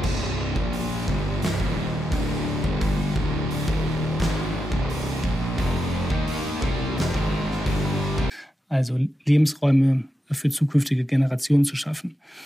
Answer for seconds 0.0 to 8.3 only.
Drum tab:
CC |x---------------|----------------|----------------|
HH |----o---o---o---|o---o---o---o---|o---o---o---o---|
SD |--------o-------|--------o-------|--------o--o----|
BD |o--o--o--o--o--o|o-o--o--o--o--o-|o--o--o--o--o--o|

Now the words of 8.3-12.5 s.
Also Lebensräume für zukünftige Generationen zu schaffen.